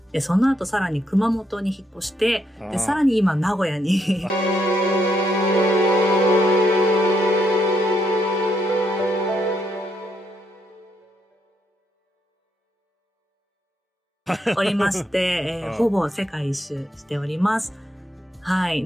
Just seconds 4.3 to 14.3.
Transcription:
Already playing: string section G3 F#4 B4 C#5
5.34 string section A4
8.69 celesta B4
8.99 celesta D5
9.29 celesta E5
10.70 celesta A4
11.01 celesta C#5
11.31 celesta D5

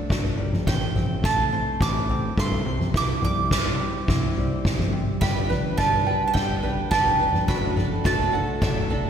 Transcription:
Already playing: steel-string acoustic guitar A3 D4 A4
0.09 picked electric bass G1, steel-string acoustic guitar F#3, kick
0.25 floor tom
0.37 steel-string acoustic guitar G3
0.53 mid tom
0.66 picked electric bass A1, steel-string acoustic guitar A2, mandolin G5, kick, floor tom
0.96 steel-string acoustic guitar C4, floor tom, mid tom
1.23 steel-string acoustic guitar A3, mandolin A5, kick
1.38 floor tom
1.52 steel-string acoustic guitar C5
1.80 picked electric bass A1, steel-string acoustic guitar E3, mandolin D6, kick, floor tom
2.09 steel-string acoustic guitar C4, floor tom
2.37 picked electric bass G2, steel-string acoustic guitar A3, mandolin C6, kick
2.52 floor tom
2.65 picked electric bass C2, steel-string acoustic guitar C3
2.80 mid tom
2.94 steel-string acoustic guitar E4, mandolin D6, kick, floor tom
3.22 steel-string acoustic guitar G3, mandolin D6, floor tom, mid tom
3.51 steel-string acoustic guitar C5, mandolin D6, kick, snare
3.66 floor tom
3.79 steel-string acoustic guitar G3
4.08 picked electric bass C2, steel-string acoustic guitar E4, kick, floor tom, mid tom
4.36 steel-string acoustic guitar G3, floor tom
4.65 picked electric bass G#1, kick
4.79 floor tom, mid tom
4.93 steel-string acoustic guitar C3
5.21 picked electric bass G1, steel-string acoustic guitar G2 G3 D4 G4 B4, ukulele G4, mandolin B5, kick, floor tom
5.49 steel-string acoustic guitar D4 G4 B4, ukulele B4, floor tom, mid tom
5.77 steel-string acoustic guitar G3 D4 G4 B4, ukulele D5, mandolin A5, kick
5.93 floor tom
6.06 steel-string acoustic guitar D4 G4 B4, ukulele G5
6.28 mandolin A5
6.33 picked electric bass G1, steel-string acoustic guitar D3 G3 D4 G4 B4, ukulele D5, mandolin G5, kick, floor tom
6.62 steel-string acoustic guitar D4 G4 B4, ukulele B4, floor tom
6.91 picked electric bass F1, steel-string acoustic guitar G3 D4 G4 B4, ukulele G4, mandolin A5, kick
7.05 floor tom
7.20 steel-string acoustic guitar D4 G4 B4, ukulele B4
7.34 mid tom
7.48 picked electric bass F#1, steel-string acoustic guitar F#3 A3 D4 F#4 A4, ukulele F#4, mandolin B5, kick, floor tom
7.76 steel-string acoustic guitar D4 F#4 A4, ukulele A4, floor tom, mid tom
8.04 steel-string acoustic guitar F#3 A3 D4 F#4 A4, ukulele D5, mandolin A5, kick
8.19 floor tom
8.32 steel-string acoustic guitar D4 F#4 A4, ukulele F#5
8.61 picked electric bass F#1, steel-string acoustic guitar F#3 A3 D4 F#4 A4, ukulele D5, mandolin E5, kick, floor tom
8.89 steel-string acoustic guitar D4 F#4 A4, ukulele A4, floor tom

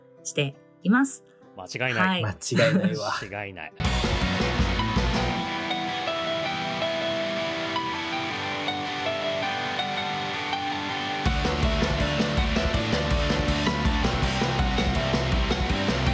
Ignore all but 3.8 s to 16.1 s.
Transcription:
3.84 picked electric bass B1, distorted electric guitar B2 F#3 B3 D#4, kick, crash
4.03 picked electric bass F#1, distorted electric guitar B2 F#3 B3 D#4, snare
4.12 kick
4.21 picked electric bass F#2, distorted electric guitar B2 F#3 B3 D#4, kick, crash
4.40 picked electric bass B1, distorted electric guitar B2 F#3 B3 D#4, snare
4.59 picked electric bass F#2, distorted electric guitar B2 F#3 B3 D#4, kick, snare
4.78 picked electric bass A2, distorted electric guitar B2 F#3 B3 D#4, lead electric guitar B5
4.96 picked electric bass B1, distorted electric guitar B2 F#3 B3 D#4, lead electric guitar A5, kick, snare
5.14 picked electric bass B1, distorted electric guitar B2 F#3 B3 D#4, lead electric guitar G5, snare
5.33 distorted electric guitar E3 G3 B3 E4
5.71 lead electric guitar F#5
5.88 distorted electric guitar E3 G3 B3 E4
6.07 lead electric guitar E5
6.27 lead electric guitar E5
6.44 distorted electric guitar E3 G3 B3 E4, lead electric guitar G5
6.81 distorted electric guitar E3 G3 B3 E4, lead electric guitar E5
7.02 lead electric guitar E5
7.37 distorted electric guitar E3 G3 B3 E4
7.76 lead electric guitar B5
7.92 distorted electric guitar E3 G3 B3 E4, lead electric guitar A5
8.12 lead electric guitar G5
8.30 distorted electric guitar G2 D3 G3 B3 D4
8.68 lead electric guitar F#5
8.85 distorted electric guitar G2 D3 G3 B3 D4
9.06 lead electric guitar E5
9.23 lead electric guitar E5
9.41 distorted electric guitar G2 D3 G3 B3 D4, lead electric guitar G5
9.78 distorted electric guitar G2 D3 G3 B3 D4, lead electric guitar F#5
9.97 lead electric guitar F#5
10.33 distorted electric guitar G2 D3 G3 B3 D4
10.53 lead electric guitar G5
10.72 lead electric guitar A5
10.89 distorted electric guitar G2 D3 G3 B3 D4, lead electric guitar G5
11.25 picked electric bass D2, distorted electric guitar D3 F#3 A3 D4, lead electric guitar F#5, kick, crash
11.45 picked electric bass D2, snare
11.62 picked electric bass D2, lead electric guitar E5, kick, crash
11.81 picked electric bass D2, distorted electric guitar D3 F#3 A3 D4, snare
11.91 kick
12.00 picked electric bass D2, lead electric guitar D5, kick, crash
12.18 picked electric bass D2, lead electric guitar D5, snare
12.37 picked electric bass D2, distorted electric guitar D3 F#3 A3 D4, lead electric guitar F#5, kick, crash
12.55 distorted electric guitar D3 A3 D4, lead electric guitar E5, snare
12.65 kick
12.74 picked electric bass A2, distorted electric guitar D3 F#3 A3 D4, lead electric guitar D5, kick, crash
12.92 picked electric bass D2, lead electric guitar D5, snare
13.10 picked electric bass D2, kick, crash
13.30 distorted electric guitar D3 F#3 A3 D4, snare
13.39 kick
13.48 picked electric bass D2, kick, crash
13.66 picked electric bass D2, lead electric guitar B5, snare
13.85 picked electric bass D2, distorted electric guitar D3 F#3 A3, lead electric guitar A5, kick, crash
13.89 distorted electric guitar D4
14.03 picked electric bass B1, distorted electric guitar D3 A3 D4, lead electric guitar G5, snare
14.13 kick
14.22 picked electric bass C2, distorted electric guitar C3 G3 C4 E4, kick, crash
14.41 picked electric bass C2, snare
14.59 picked electric bass C2, lead electric guitar F#5, kick, crash
14.77 picked electric bass C2, distorted electric guitar C3 G3 C4 E4, lead electric guitar F#5, snare
14.86 kick
14.95 picked electric bass C2, lead electric guitar E5, kick, crash
15.13 picked electric bass C2, snare
15.32 picked electric bass C2, distorted electric guitar C3 G3 C4 E4, kick, crash
15.50 distorted electric guitar C3 G3 C4, lead electric guitar F#5, snare
15.60 kick
15.69 picked electric bass G2, distorted electric guitar C3 G3 C4 E4, lead electric guitar G5, kick, crash
15.88 picked electric bass C2, snare
16.06 picked electric bass C2, lead electric guitar G5, kick, crash

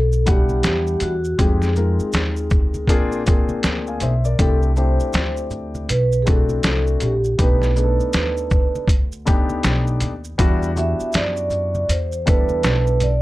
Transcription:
Already playing: upright bass B1, vibraphone A4
0.12 maracas
0.25 grand piano F#3 B3 D4 E4 F#5, vibraphone G4, kick, closed hi-hat, high conga, shaker, maracas
0.32 grand piano G3
0.49 high conga, maracas
0.63 upright bass E2, snare, closed hi-hat, maracas
0.87 maracas
1.00 upright bass E2, vibraphone F#4, closed hi-hat, low conga, shaker, maracas
1.25 maracas
1.38 upright bass F2, grand piano G#3 C4 D#4 F4 G4, vibraphone G#4, kick, closed hi-hat, maracas
1.62 snare, maracas
1.75 grand piano G#3 C4 D#4 F4 A#4, high conga, shaker, maracas
1.99 muted upright bass stroke, maracas
2.12 upright bass D#2, snare, closed hi-hat, maracas
2.37 maracas
2.50 kick, low conga, maracas, shaker
2.74 high conga, maracas
2.87 upright bass A#1, grand piano A#3 C4 D4 F4 G#4, kick, closed hi-hat, low conga, maracas
3.12 maracas
3.26 grand piano A#3 C4 D4 F4 G#4, kick, closed hi-hat, high conga, maracas, shaker
3.49 high conga, maracas
3.63 upright bass D2, snare, closed hi-hat, maracas
3.87 grand piano F5 G#5, maracas
4.00 upright bass B1, grand piano C5 E5, closed hi-hat, low conga, shaker, maracas
4.25 grand piano A#4 D5, maracas
4.39 upright bass C2, grand piano A3 C4 D4 E4 G4, vibraphone A4, kick, closed hi-hat, maracas
4.63 maracas
4.76 grand piano A3 C4 D4 E4 G4, vibraphone C5, high conga, shaker, maracas
4.99 muted upright bass stroke, maracas
5.13 upright bass D2, snare, closed hi-hat, maracas
5.37 maracas
5.50 low conga, shaker, maracas
5.75 high conga, maracas
5.89 upright bass B1, vibraphone B4, closed hi-hat, low conga, maracas
6.12 maracas
6.22 grand piano A3 C4 D4, vibraphone G#4
6.27 grand piano E4 F#4, vibraphone A4, kick, closed hi-hat, high conga, maracas, shaker
6.49 high conga, maracas
6.63 upright bass C2, snare, closed hi-hat, maracas
6.87 maracas
7.00 upright bass A#1, vibraphone G4, closed hi-hat, low conga, shaker, maracas
7.24 maracas
7.38 upright bass B1, grand piano A3 B3 D4 D#4 G4, vibraphone B4, kick, closed hi-hat, maracas
7.62 snare, maracas
7.75 grand piano A3 B3 D4 D#4 G#4, high conga, shaker, maracas
7.84 grand piano A4
7.99 muted upright bass stroke, maracas
8.13 upright bass D#2, snare, closed hi-hat, maracas
8.37 maracas
8.50 kick, low conga, shaker, maracas
8.75 high conga, maracas
8.88 upright bass D2, kick, closed hi-hat, low conga, maracas
9.12 maracas
9.25 grand piano A3 B3 D4 D#4 G4, kick, closed hi-hat, high conga, shaker, maracas
9.49 high conga, maracas
9.63 upright bass B1, snare, closed hi-hat, maracas
9.87 maracas
10.00 upright bass D#2, closed hi-hat, low conga, shaker, maracas
10.24 maracas
10.38 upright bass E2, grand piano G3 B3 D4 E4 F#4, kick, closed hi-hat, maracas
10.63 maracas
10.75 grand piano B3 D4 E4 F#4 G4, vibraphone E5, high conga, shaker, maracas
11.00 muted upright bass stroke, maracas
11.13 upright bass F#2, vibraphone D5, snare, closed hi-hat, maracas
11.37 maracas
11.50 low conga, maracas, shaker
11.75 high conga, maracas
11.89 upright bass E2, vibraphone C5, closed hi-hat, low conga, maracas
12.12 maracas
12.26 grand piano G3 B3 D4 E4 A4, vibraphone B4, kick, closed hi-hat, high conga, shaker, maracas
12.49 high conga, maracas
12.63 upright bass B1, snare, closed hi-hat, maracas
12.87 maracas
13.00 vibraphone D5, closed hi-hat, low conga, shaker, maracas

